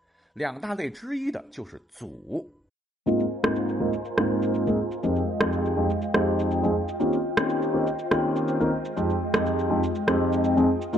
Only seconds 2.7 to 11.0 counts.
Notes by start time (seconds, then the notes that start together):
3.06 G#2 A#3 C4 D#4 F4 A#4 C5 G#5, shaker
3.20 shaker
3.43 G#2 A#3 C4 D#4 F4, cross-stick, shaker
3.56 shaker
3.69 shaker
3.80 G#2 A#3 C4 D#4 F4
3.93 shaker
4.05 shaker
4.18 G#2 A#3 C4 D#4 F4, cross-stick, shaker
4.42 shaker
4.54 shaker
4.67 G#2 A#3 C4 D#4 G#4, shaker
4.91 shaker
5.03 F2 G#3 C4 D#4 G4 D#5 G5, shaker
5.16 shaker
5.40 F2 G#3 C4 D#4 G4, cross-stick, shaker
5.52 shaker
5.65 shaker
5.77 F2 G#3 C4 D#4 G4
5.90 shaker
6.02 shaker
6.14 F2 G#3 C4 D#4 G4, cross-stick, shaker
6.39 shaker
6.51 shaker
6.63 F2 G#3 C4 D#4 G#4, shaker
6.88 shaker
7.00 D#3 A#3 C4 C#4 F4 G4 C5 D#5, shaker
7.13 shaker
7.37 D#3 A#3 C4 C#4 F4 G4, cross-stick, shaker
7.49 shaker
7.62 shaker
7.73 D#3 A#3 C4 C#4 F4 G4
7.87 shaker
7.99 shaker
8.11 D#3 A#3 C4 C#4 F4 G4, cross-stick, shaker
8.36 shaker
8.48 shaker
8.60 D#3 A#3 C4 C#4 F4 A#4, shaker
8.72 G#3 D#5
8.85 shaker
8.97 F2 G#3 C4 D#4 G4, shaker
9.10 shaker
9.34 F2 G#3 C4 D#4 G4, cross-stick, shaker
9.46 shaker
9.59 shaker
9.70 F2 G#3 C4 D#4 G4
9.83 shaker
9.95 shaker
10.07 F2 G#3 C4 D#4 G4, cross-stick, shaker
10.33 shaker
10.44 shaker
10.57 F2 G#3 C4 D#4 G#4, shaker
10.82 shaker
10.93 G#2 A#3 C4 D#4 F4 A#4 C5 G#5, shaker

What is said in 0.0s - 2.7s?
两大类之一的就是祖，